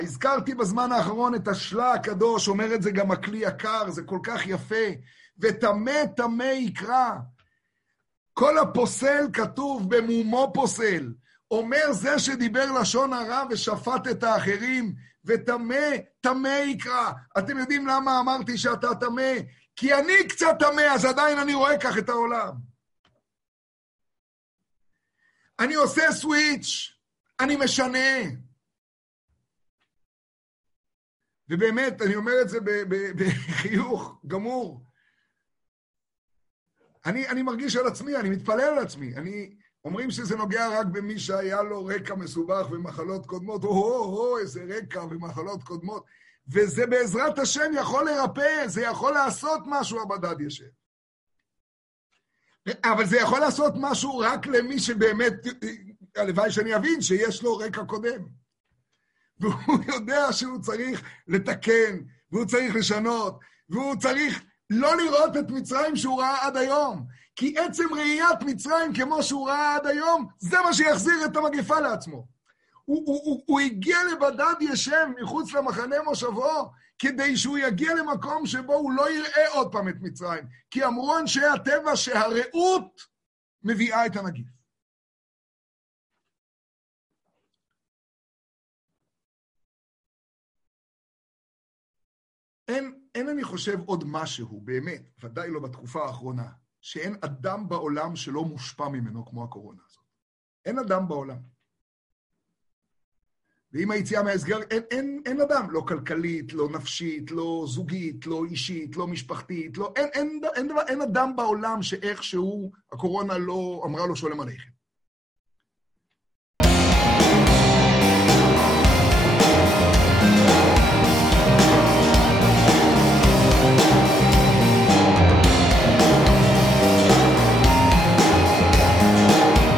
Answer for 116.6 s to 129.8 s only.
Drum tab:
CC |x-----x---------|----------------|----------------|----------------|
HH |--o-o-----o-o-o-|o-o-o-o-o-o-o-o-|o-o-o-o-o-o-o-o-|o-o-o-o-o-o-----|
SD |-o--o-------o---|----o------oo---|----o--o---oo---|-o--o-------o---|
T2 |----------------|----------------|----------------|--------------o-|
FT |----------------|----------------|----------------|---------------o|
BD |o-o---o---------|o-o-----o-----o-|--o-----o-------|o-o-----o-------|

CC |x---------------|----------------|
HH |--o-o-o-o-o-o-o-|o-o-o-o-o-o-o-o-|
SD |----o--o---oo---|----o------oo---|
T2 |----------------|----------------|
FT |----------------|----------------|
BD |o-o---o---------|o-o-----o-----o-|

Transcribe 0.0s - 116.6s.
הזכרתי בזמן האחרון את השלה הקדוש, אומר את זה גם הכלי יקר, זה כל כך יפה. וטמא טמא יקרא. כל הפוסל כתוב במומו פוסל. אומר זה שדיבר לשון הרע ושפט את האחרים, וטמא, טמא יקרא. אתם יודעים למה אמרתי שאתה טמא? כי אני קצת טמא, אז עדיין אני רואה כך את העולם. אני עושה סוויץ'. אני משנה. ובאמת, אני אומר את זה בחיוך גמור. אני, אני מרגיש על עצמי, אני מתפלל על עצמי. אני, אומרים שזה נוגע רק במי שהיה לו רקע מסובך ומחלות קודמות. או-הו, איזה רקע ומחלות קודמות. וזה בעזרת השם יכול לרפא, זה יכול לעשות משהו, הבדד ישב. אבל זה יכול לעשות משהו רק למי שבאמת הלוואי שאני אבין שיש לו רקע קודם. והוא יודע שהוא צריך לתקן, והוא צריך לשנות, והוא צריך לא לראות את מצרים שהוא ראה עד היום. כי עצם ראיית מצרים כמו שהוא ראה עד היום, זה מה שיחזיר את המגפה לעצמו. הוא, הוא, הוא, הוא הגיע לבדד ישב מחוץ למחנה מושבו, כדי שהוא יגיע למקום שבו הוא לא יראה עוד פעם את מצרים. כי אמרו אנשי הטבע שהרעות מביאה את הנגיף. אין, אין, אני חושב, עוד משהו, באמת, ודאי לא בתקופה האחרונה, שאין אדם בעולם שלא מושפע ממנו כמו הקורונה הזאת. אין אדם בעולם. ועם היציאה מההסגר, אין, אין, אין אדם, לא כלכלית, לא נפשית, לא זוגית, לא אישית, לא משפחתית, לא, אין, אין, אין, אין, אין אדם בעולם שאיכשהו הקורונה לא אמרה לו שולם עליכם.